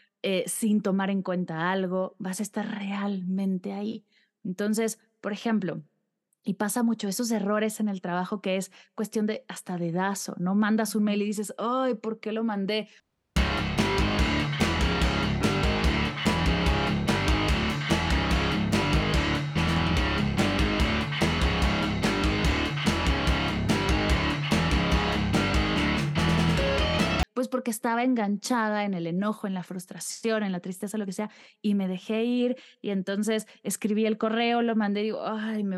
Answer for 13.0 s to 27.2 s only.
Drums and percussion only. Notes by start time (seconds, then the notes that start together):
13.36 kick, crash
13.57 crash
13.78 snare, crash
13.98 kick, crash
14.19 kick, crash
14.39 crash
14.60 snare, crash
14.81 kick, snare, crash
15.02 kick, crash
15.22 crash
15.43 snare, crash
15.63 kick, crash
15.84 kick, crash
16.05 crash
16.25 snare, crash
16.46 kick, crash
16.66 kick, crash
16.87 crash
17.08 snare, crash
17.28 kick, crash
17.48 kick, crash
17.70 crash
17.90 snare, crash
18.10 kick, snare, crash
18.31 kick, crash
18.51 crash
18.72 snare, crash
18.93 kick, crash
19.13 kick, crash
19.35 crash
19.57 snare
19.67 snare
19.76 mid tom
19.87 floor tom
19.97 kick, crash
20.18 crash
20.38 snare, crash
20.59 kick, crash
20.80 kick, crash
21.01 crash
21.21 snare, crash
21.42 kick, crash
21.62 kick, crash
21.82 crash
22.03 snare, crash
22.23 kick, crash
22.45 kick, crash
22.65 crash
22.86 snare, crash
23.07 kick, crash
23.27 kick, crash
23.48 crash
23.69 snare, crash
23.89 kick, crash
24.10 kick, crash
24.30 crash
24.51 snare, crash
24.71 kick, snare, crash
24.91 kick, crash
25.12 crash
25.33 snare, crash
25.54 kick, crash
25.76 snare
25.97 snare
26.18 snare
26.28 snare
26.38 snare
26.48 snare
26.57 kick, ride
26.78 kick, ride
26.99 snare, ride
27.20 kick, ride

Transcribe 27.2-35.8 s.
Pues porque estaba enganchada en el enojo, en la frustración, en la tristeza, lo que sea, y me dejé ir y entonces escribí el correo, lo mandé y digo, ay, me